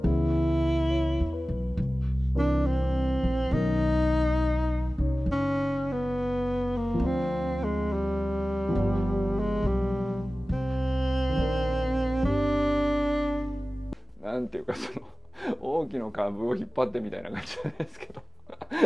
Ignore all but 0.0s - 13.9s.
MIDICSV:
0, 0, Header, 1, 4, 480
1, 0, Start_track
1, 0, Tempo, 870827
1, 21, Time_signature, 4, 2, 24, 8
1, 7679, End_track
2, 0, Start_track
2, 0, Title_t, "Grand piano"
2, 0, Program_c, 0, 0
2, 0, Control_c, 0, 64, 127
2, 0, Note_on_c, 0, 70, 43
2, 18, Note_on_c, 0, 52, 39
2, 18, Note_on_c, 0, 59, 34
2, 18, Note_on_c, 0, 61, 34
2, 20, Note_on_c, 0, 68, 41
2, 28, Control_c, 0, 64, 0
2, 60, Note_off_c, 0, 70, 0
2, 132, Control_c, 0, 64, 127
2, 498, Note_on_c, 0, 73, 32
2, 732, Note_on_c, 0, 71, 33
2, 878, Note_off_c, 0, 73, 0
2, 978, Note_off_c, 0, 52, 0
2, 978, Note_off_c, 0, 59, 0
2, 978, Note_off_c, 0, 61, 0
2, 979, Note_off_c, 0, 68, 0
2, 987, Control_c, 0, 64, 0
2, 1073, Note_off_c, 0, 71, 0
2, 1097, Control_c, 0, 64, 127
2, 1295, Note_on_c, 0, 52, 37
2, 1299, Note_on_c, 0, 60, 35
2, 1300, Note_on_c, 0, 62, 36
2, 1301, Note_on_c, 0, 70, 44
2, 1933, Note_off_c, 0, 52, 0
2, 1934, Note_on_c, 0, 51, 40
2, 1935, Note_off_c, 0, 60, 0
2, 1936, Note_off_c, 0, 62, 0
2, 1936, Note_off_c, 0, 70, 0
2, 1941, Note_on_c, 0, 47, 36
2, 1943, Control_c, 0, 64, 0
2, 1955, Note_on_c, 0, 61, 36
2, 1959, Note_on_c, 0, 70, 45
2, 2046, Control_c, 0, 64, 127
2, 2737, Note_off_c, 0, 61, 0
2, 2745, Note_on_c, 0, 61, 31
2, 2747, Note_on_c, 0, 63, 31
2, 2757, Note_on_c, 0, 73, 35
2, 3826, Note_on_c, 0, 53, 39
2, 3846, Note_on_c, 0, 60, 37
2, 3852, Note_off_c, 0, 51, 0
2, 3855, Note_off_c, 0, 47, 0
2, 3857, Note_off_c, 0, 61, 0
2, 3858, Note_off_c, 0, 63, 0
2, 3860, Control_c, 0, 64, 0
2, 3863, Note_off_c, 0, 73, 0
2, 3864, Note_off_c, 0, 70, 0
2, 3865, Note_on_c, 0, 62, 34
2, 3883, Note_on_c, 0, 65, 45
2, 3953, Control_c, 0, 64, 127
2, 4779, Note_off_c, 0, 53, 0
2, 4788, Note_on_c, 0, 53, 44
2, 4803, Note_on_c, 0, 59, 41
2, 4813, Note_off_c, 0, 60, 0
2, 4816, Note_off_c, 0, 62, 0
2, 4823, Control_c, 0, 64, 0
2, 4825, Note_on_c, 0, 62, 42
2, 4831, Note_off_c, 0, 65, 0
2, 4847, Note_on_c, 0, 67, 48
2, 4913, Control_c, 0, 64, 127
2, 5770, Note_off_c, 0, 53, 0
2, 5778, Note_off_c, 0, 59, 0
2, 5788, Note_off_c, 0, 62, 0
2, 5791, Control_c, 0, 64, 0
2, 5799, Note_off_c, 0, 67, 0
2, 5883, Control_c, 0, 64, 127
2, 6225, Note_on_c, 0, 51, 41
2, 6252, Note_on_c, 0, 60, 39
2, 6272, Note_on_c, 0, 62, 40
2, 6292, Note_on_c, 0, 70, 51
2, 6727, Note_off_c, 0, 60, 0
2, 6735, Note_on_c, 0, 60, 35
2, 6757, Note_on_c, 0, 67, 37
2, 7679, Note_off_c, 0, 51, 0
2, 7679, Note_off_c, 0, 60, 0
2, 7679, Note_off_c, 0, 62, 0
2, 7679, Note_off_c, 0, 67, 0
2, 7679, Note_off_c, 0, 70, 0
2, 7679, End_track
3, 0, Start_track
3, 0, Title_t, "Tenor saxophone"
3, 0, Program_c, 1, 66
3, 25, Note_on_c, 1, 64, 75
3, 959, Note_off_c, 1, 64, 0
3, 1315, Note_on_c, 1, 62, 66
3, 1470, Note_on_c, 1, 60, 64
3, 1478, Note_off_c, 1, 62, 0
3, 1943, Note_on_c, 1, 63, 83
3, 1952, Note_off_c, 1, 60, 0
3, 2741, Note_off_c, 1, 63, 0
3, 2930, Note_on_c, 1, 61, 76
3, 3262, Note_on_c, 1, 59, 70
3, 3270, Note_off_c, 1, 61, 0
3, 3730, Note_on_c, 1, 58, 58
3, 3738, Note_off_c, 1, 59, 0
3, 3891, Note_on_c, 1, 60, 67
3, 3899, Note_off_c, 1, 58, 0
3, 4209, Note_on_c, 1, 56, 59
3, 4217, Note_off_c, 1, 60, 0
3, 4371, Note_on_c, 1, 55, 60
3, 4379, Note_off_c, 1, 56, 0
3, 5176, Note_on_c, 1, 56, 62
3, 5184, Note_off_c, 1, 55, 0
3, 5329, Note_on_c, 1, 55, 60
3, 5337, Note_off_c, 1, 56, 0
3, 5701, Note_off_c, 1, 55, 0
3, 5800, Note_on_c, 1, 60, 77
3, 6733, Note_off_c, 1, 60, 0
3, 6751, Note_on_c, 1, 62, 86
3, 7528, Note_off_c, 1, 62, 0
3, 7679, End_track
4, 0, Start_track
4, 0, Title_t, "Upright bass"
4, 0, Program_c, 2, 32
4, 22, Note_on_c, 2, 37, 68
4, 638, Note_off_c, 2, 37, 0
4, 663, Note_on_c, 2, 40, 44
4, 810, Note_off_c, 2, 40, 0
4, 819, Note_on_c, 2, 35, 58
4, 967, Note_off_c, 2, 35, 0
4, 978, Note_on_c, 2, 36, 68
4, 1759, Note_off_c, 2, 36, 0
4, 1783, Note_on_c, 2, 34, 51
4, 1927, Note_off_c, 2, 34, 0
4, 1935, Note_on_c, 2, 35, 67
4, 2715, Note_off_c, 2, 35, 0
4, 2746, Note_on_c, 2, 36, 50
4, 2887, Note_off_c, 2, 36, 0
4, 2900, Note_on_c, 2, 30, 61
4, 3834, Note_off_c, 2, 30, 0
4, 3856, Note_on_c, 2, 38, 64
4, 4796, Note_off_c, 2, 38, 0
4, 4825, Note_on_c, 2, 31, 65
4, 5282, Note_off_c, 2, 31, 0
4, 5305, Note_on_c, 2, 35, 55
4, 5765, Note_off_c, 2, 35, 0
4, 5783, Note_on_c, 2, 36, 57
4, 6243, Note_off_c, 2, 36, 0
4, 6269, Note_on_c, 2, 34, 51
4, 6727, Note_off_c, 2, 34, 0
4, 6742, Note_on_c, 2, 31, 63
4, 7679, Note_off_c, 2, 31, 0
4, 7679, End_track
0, 0, End_of_file